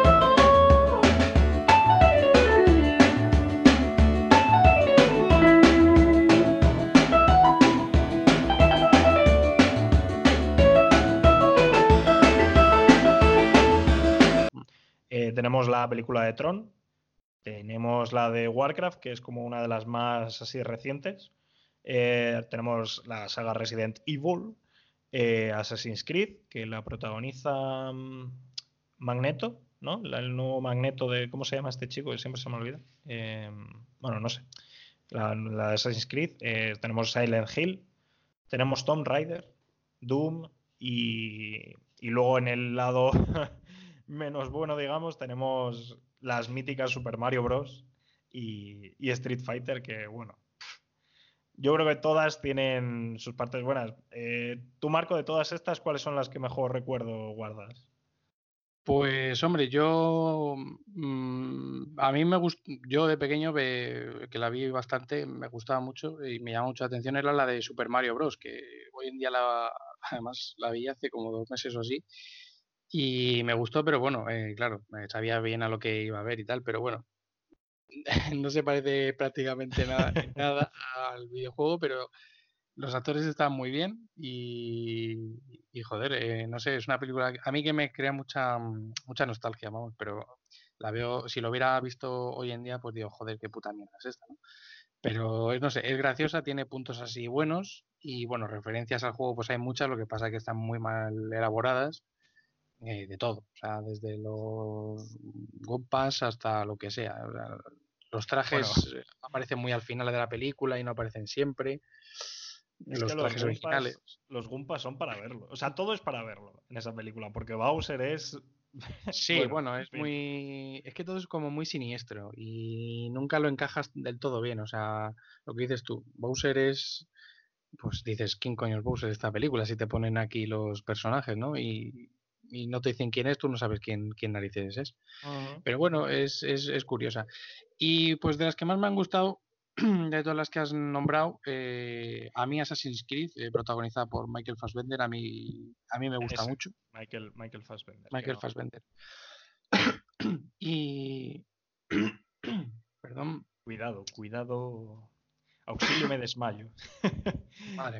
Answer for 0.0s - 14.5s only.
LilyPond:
<<
  \new Staff \with { instrumentName = "Clean electric guitar" } { \time 4/4 \key a \major \tempo 4 = 182 e''8 c''8 cis''2 r4 | r4 \tuplet 3/2 { a''4 fis''8 e''8 d''8 cis''8 b'8 a'8 fis'8 } | \tuplet 3/2 { e'8 d'4~ } d'2~ d'8 r8 | r4 \tuplet 3/2 { a''4 fis''8 e''8 d''8 cis''8 b'8 a'8 fis'8 } |
\tuplet 3/2 { e'8 e'4~ } e'2~ e'8 r8 | r4. e''8 fis''8 b''4 r8 | r4 \tuplet 3/2 { r4 g''8 e''8 g''8 e''8 g''8 e''8 d''8~ } | d''4. r2 r8 |
cis''8 e''8 fis''4 e''8 cis''8 b'8 a'8 | r8 e''8 a'8 g'8 e''8 a'8 g'8 e''8 | a'8 g'8 a'8 r2 r8 | }
  \new Staff \with { instrumentName = "Steel-string acoustic guitar" } { \time 4/4 \key a \major <a, e a cis' a'>8 <a cis' a'>8 <a, e a cis' a'>8 <a cis' a'>8 <e a cis' a'>8 <a cis' a'>8 <a, e a cis' a'>8 <a cis' a'>8 | <d a d' fis'>8 <a d' fis'>8 <d a d' fis'>8 <a d' fis'>8 <d a d' fis'>8 <a d' fis'>8 <d a d' fis'>8 <a d' fis'>8 | <d a d' fis'>8 <a d' fis'>8 <d a d' fis'>8 <a d' fis'>8 <d a d' fis'>8 <a d' fis'>8 <d a d' fis'>8 <a d' fis'>8 | <d a d' fis'>8 <a d' fis'>8 <d a d' fis'>8 <a d' fis'>8 <d a d' fis'>8 <a d' fis'>8 <d a d' fis'>8 <a d' fis'>8 |
<a, e a cis' e'>8 <a cis' e'>8 <a, e a cis' e'>8 <a cis' e'>8 <e a cis' e'>8 <a cis' e'>8 <a, e a cis' e'>8 <a cis' e'>8 | <e, b, e gis b e'>8 <e gis b e'>8 <e, b, e gis b e'>8 <e gis b e'>8 <e gis b e'>8 <e gis b e'>8 <e, b, e gis b e'>8 <e gis b e'>8 | <e, b, e gis b e'>8 <e gis b e'>8 <e, b, e gis b e'>8 <e gis b e'>8 <e gis b e'>8 <e gis b e'>8 <e, b, e gis b e'>8 <e gis b e'>8 | <d a d' fis'>8 <a d' fis'>8 <d a d' fis'>8 <a d' fis'>8 <d a d' fis'>8 <a d' fis'>8 <d a d' fis'>8 <a d' fis'>8 |
<a, e a cis' e'>8 <a cis' e'>8 <a, e a cis' e'>8 <a cis' e'>8 <e gis b e'>8 <e gis b e'>8 <e, b, e gis b e'>8 <e gis b e'>8 | <a, e a cis' e'>8 <a cis' e'>8 <a, e a cis' e'>8 <a cis' e'>8 <e a cis' e'>8 <a cis' e'>8 <a, e a cis' e'>8 <a cis' e'>8 | <a, e a cis' e'>8 <a cis' e'>8 <a, e a cis' e'>8 <a cis' e'>8 <e a cis' e'>8 <a cis' e'>8 <a, e a cis' e'>8 <a cis' e'>8 | }
  \new Staff \with { instrumentName = "Analog synth bass" } { \clef bass \time 4/4 \key a \major a,,4 cis,8 e,8 cis,4 e,4 | d,4 fis,8 a,8 fis,4 d,4 | d,4 fis,8 a,8 fis,4 d,4 | d,4 fis,8 a,8 fis,4 gis,,4 |
a,,4 cis,8 e,8 cis,4 dis,,4 | e,,4 gis,,8 b,,8 gis,,4 e,,4 | e,,4 gis,,8 b,,8 gis,,4 e,4 | d,4 fis,8 a,8 fis,4 d,4 |
a,,4 cis,8 d,,8 e,,4 gis,,4 | a,,4 cis,8 e,8 cis,4 a,,4 | a,,4 cis,8 e,8 cis,4 a,,4 | }
  \new DrumStaff \with { instrumentName = "Drums" } \drummode { \time 4/4 <hh bd>8 hh8 <hh sn>8 hh8 <hh bd>8 hh8 <hh sn>8 sn8 | <hh bd>8 hh8 <hh sn>8 hh8 <hh bd>8 hh8 <hh sn>8 hh8 | <hh bd>8 hh8 <hh sn>8 hh8 <hh bd>8 hh8 <hh sn>8 hh8 | <hh bd>8 hh8 <hh sn>8 hh8 <hh bd>8 hh8 <hh sn>8 hh8 |
<hh bd>8 hh8 <hh sn>8 hh8 <hh bd>8 hh8 <hh sn>8 hh8 | <hh bd>8 hh8 <hh sn>8 hh8 <hh bd>8 hh8 <hh sn>8 hh8 | <hh bd>8 hh8 <hh sn>8 hh8 <hh bd>8 hh8 <hh sn>8 hh8 | <hh bd>8 hh8 <hh sn>8 hh8 <hh bd>8 hh8 <hh sn>8 hh8 |
<hh bd>8 hh8 <hh sn>8 hh8 <hh bd>8 hh8 sn8 sn8 | <bd cymr>8 cymr8 <cymr sn>8 cymr8 <bd cymr>8 cymr8 <cymr sn>8 cymr8 | <bd cymr>8 cymr8 <cymr sn>8 cymr8 <bd cymr>8 cymr8 <cymr sn>8 cymr8 | }
>>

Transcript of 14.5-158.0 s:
Mm. Eh, tenemos la película de Tron, tenemos la de Warcraft, que es como una de las más así recientes. Eh, tenemos la saga Resident Evil, eh, Assassin's Creed, que la protagoniza mm, Magneto, ¿no? el nuevo Magneto de. ¿Cómo se llama este chico? Que siempre se me olvida. bueno, no sé. La, la de Assassin's Creed. tenemos Silent Hill, tenemos Tomb Raider, Doom y, luego en el lado menos bueno, digamos, tenemos las míticas Super Mario Bros. Y, Street Fighter, que bueno, yo creo que todas tienen sus partes buenas. Eh, ¿Tu Marco, de todas estas, cuáles son las que mejor recuerdo guardas? Pues hombre, yo mm, a mí me gustó, yo de pequeño que la vi bastante, me gustaba mucho y me llamó mucho la atención era la de Super Mario Bros. que hoy en día la, además la vi hace como dos meses o así y me gustó, pero bueno, eh, claro, sabía bien a lo que iba a ver y tal, pero bueno, no se parece prácticamente nada, al videojuego, pero los actores están muy bien y, joder, eh, no sé, es una película a mí que me crea mucha, mucha nostalgia, vamos, pero la veo, si lo hubiera visto hoy en día, pues digo, joder, qué puta mierda es esta, ¿no? Pero no sé, es graciosa, tiene puntos así buenos y bueno, referencias al juego pues hay muchas, lo que pasa es que están muy mal elaboradas, eh, de todo, o sea, desde los gompas hasta lo que sea. los trajes aparecen muy al final de la película y no aparecen siempre los trajes originales. Los Gumpas son para verlo. O sea, todo es para verlo en esa película, porque Bowser es. Sí, bueno, es muy. Es que todo es como muy siniestro y nunca lo encajas del todo bien. O sea, lo que dices tú, Bowser es. Pues dices, ¿quién coño es Bowser de esta película? Si te ponen aquí los personajes, ¿no? Y, no te dicen quién es, tú no sabes quién, quién narices es. Pero bueno, es, es, es curiosa. Y pues de las que más me han gustado, de todas las que has nombrado, eh, a mí Assassin's Creed, eh, protagonizada por Michael Fassbender, a mí, a mí me gusta mucho. Michael, Michael Fassbender. Michael Fassbender. y... Perdón. Cuidado, cuidado. Auxilio me desmayo. Madre